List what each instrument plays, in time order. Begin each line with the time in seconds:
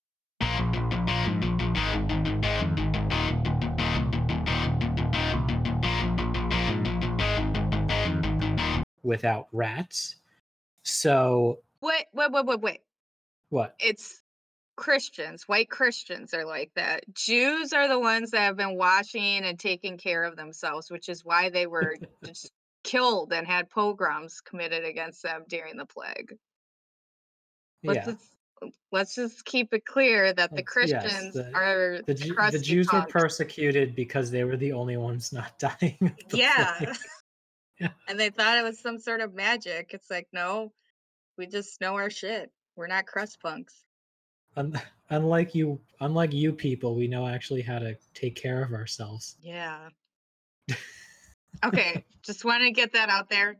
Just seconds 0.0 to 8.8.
0.41 picked electric bass A#1, distorted electric guitar A#2 F3 A#3
0.57 picked electric bass A#1, distorted electric guitar A#2 F3
0.73 picked electric bass A#1, distorted electric guitar A#2 F3
0.91 picked electric bass A#1, distorted electric guitar A#2 F3
1.07 picked electric bass A#1, distorted electric guitar A#2 F3 A#3
1.25 picked electric bass G#2, distorted electric guitar A#2 F3
1.42 picked electric bass A#1, distorted electric guitar A#2 F3
1.59 picked electric bass A#1, distorted electric guitar A#2 F3
1.75 picked electric bass G#1, distorted electric guitar G#2 D#3 G#3
1.92 picked electric bass G#1, distorted electric guitar G#2 D#3
2.09 picked electric bass G#1, distorted electric guitar G#2 D#3
2.25 picked electric bass G#1, distorted electric guitar G#2 D#3
2.43 picked electric bass G#1, distorted electric guitar G#2 D#3 G#3
2.59 picked electric bass F2, distorted electric guitar G#2 D#3
2.77 picked electric bass G#1, distorted electric guitar G#2 D#3
2.94 picked electric bass G#1, distorted electric guitar G#2 D#3
3.10 picked electric bass D#1, distorted electric guitar D#2 A#2 D#3
3.28 picked electric bass D#1, distorted electric guitar D#2 A#2
3.45 picked electric bass D#1, distorted electric guitar D#2 A#2
3.62 picked electric bass D#1, distorted electric guitar D#2 A#2
3.78 picked electric bass D#1, distorted electric guitar D#2 A#2 D#3
3.95 picked electric bass C2, distorted electric guitar D#2 A#2
4.13 picked electric bass D#1, distorted electric guitar D#2 A#2
4.29 picked electric bass D#1, distorted electric guitar D#2 A#2
4.46 picked electric bass D#1, distorted electric guitar D#2 A#2 D#3
4.63 picked electric bass D#1, distorted electric guitar D#2 A#2
4.81 picked electric bass D#1, distorted electric guitar D#2 A#2
4.97 picked electric bass D#1, distorted electric guitar D#2 A#2
5.13 picked electric bass D#1, distorted electric guitar D#2 A#2 D#3
5.31 picked electric bass C2, distorted electric guitar D#2 A#2
5.49 picked electric bass D#1, distorted electric guitar D#2 A#2
5.65 picked electric bass D#1, distorted electric guitar D#2 A#2
5.83 picked electric bass A#1, distorted electric guitar A#2 F3 A#3
6.00 picked electric bass A#1, distorted electric guitar A#2 F3
6.18 picked electric bass A#1, distorted electric guitar A#2 F3
6.34 picked electric bass A#1, distorted electric guitar A#2 F3
6.51 picked electric bass A#1, distorted electric guitar A#2 F3 A#3
6.68 picked electric bass G#2, distorted electric guitar A#2 F3
6.85 picked electric bass A#1, distorted electric guitar A#2 F3
7.02 picked electric bass A#1, distorted electric guitar A#2 F3
7.19 picked electric bass G#1, distorted electric guitar G#2 D#3 G#3
7.37 picked electric bass G#1, distorted electric guitar G#2 D#3
7.54 picked electric bass G#1, distorted electric guitar G#2 D#3
7.72 picked electric bass G#1, distorted electric guitar G#2 D#3
7.88 picked electric bass G#1, distorted electric guitar G#2 D#3 G#3
8.05 picked electric bass F2, distorted electric guitar G#2 D#3
8.23 picked electric bass G#1, distorted electric guitar G#2 D#3
8.39 picked electric bass G#1, distorted electric guitar G#2 D#3
8.57 picked electric bass D#1, distorted electric guitar D#2 A#2 D#3
8.74 picked electric bass D#1, distorted electric guitar D#2 A#2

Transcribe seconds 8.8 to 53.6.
without rats so wait, wait, wait, wait, wait. What It's Christians, white Christians are like that. Jews are the ones that have been washing and taking care of themselves, which is why they were just killed and had pogroms committed against them during the plague. Let's yeah just let's just keep it clear that the Let's- yes, Christians the- are the, Ju- the jews were persecuted because they were the only ones not dying Yeah. Yeah. and they thought it was some sort of magic. It's like, no, we just know our shit. We're not crust punks. Un- unlike you unlike you people we know actually how to take care of ourselves Yeah. okay, just want to get that out there.